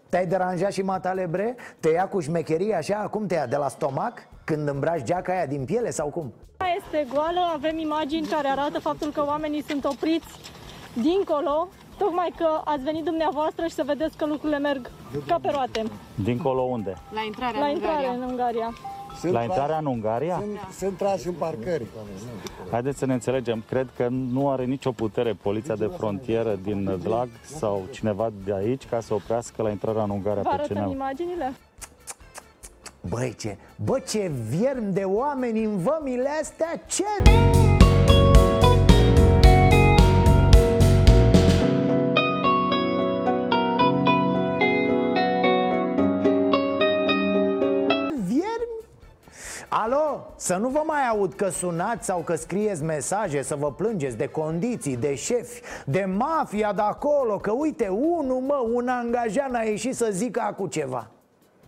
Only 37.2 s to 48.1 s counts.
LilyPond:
<<
  \new Staff \with { instrumentName = "Clean electric guitar" } { \time 4/4 \key fis \mixolydian \tempo 4 = 110 ais'4 cis''8 cis''4 b'8 ais'4 | fis'8 gis'8 ais'2 r4 | r4 dis''8 cis''8 cis''4. ais'8 | b'8 b'4 gis'4 fis'8 fis'8. r16 |
r4 cis''8 dis''8 dis''4. e''8 | }
  \new Staff \with { instrumentName = "Felt piano" } { \time 4/4 \key fis \mixolydian <ais fis' e''>8 <ais fis' e''>8 <ais fis' e''>8 <ais fis' cis''>8 <ais fis' e''>8 <ais fis' fis''>8 <ais fis' gis'>8 <ais fis' e''>8 | <ais fis' e''>8 <ais fis' fis''>8 <ais fis' e''>8 <ais fis' e''>8 <ais fis' e''>8 <ais fis' e''>8 <ais fis' e''>8 <ais fis' e''>8 | <b fis' e''>8 <b fis' e''>8 <b fis' e''>8 <b fis' e''>8 <b fis' b'>8 <b fis' e''>8 <b fis' fis''>8 <b fis' e''>8 | <b fis' e''>8 <b fis' e''>8 <b fis' e''>8 <b fis' fis''>8 <b fis' e''>8 <b fis' e''>8 <b fis' cis''>8 <b fis' e''>8 |
<cis' g' dis''>8 <cis' g' dis''>8 <cis' g' dis''>8 <cis' g' dis''>8 <cis' g' dis''>8 <cis' g' dis''>8 <cis' g' cis''>8 <cis' g' cis''>8 | }
  \new Staff \with { instrumentName = "Felt piano" } { \clef bass \time 4/4 \key fis \mixolydian cis4. r2 r8 | cis4. r2 r8 | cis4. r2 r8 | cis4. r2 r8 |
<g, g>4. r2 r8 | }
  \new Staff \with { instrumentName = "Analog synth pad" } { \time 4/4 \key fis \mixolydian << { <fis e' ais'>1~ | <fis e' ais'>1 | <fis e' b'>1~ | <fis e' b'>1 |
<g dis' g'>1 | } \\ { cis'1~ | cis'1 | cis'1~ | cis'1~ |
cis'1 | } >> }
  \new Staff \with { instrumentName = "Fingered electric bass" } { \clef bass \time 4/4 \key fis \mixolydian fis,,8 fis,,8 fis,,8 fis,,8. r16 fis,,8 ais,,8 eis,,8 | fis,,8 fis,,8 fis,,8 fis,,8. r16 fis,,8 ais,,8 eis,,8 | r1 | r1 |
r1 | }
  \new DrumStaff \with { instrumentName = "Drums" } \drummode { \time 4/4 <hh bd>8 hh8 <hh bd sn>8 <hh tomfh>8 <hh bd>8 hh8 <hh bd sn>8 <hh tomfh>8 | <hh bd>8 hh8 <hh bd sn>8 <hh tomfh>8 <hh bd>8 <hh sn>8 <bd sn>8 sn16 sn16 | r4 r4 r4 r4 | r4 r4 r4 r4 |
r4 r4 r4 r4 | }
>>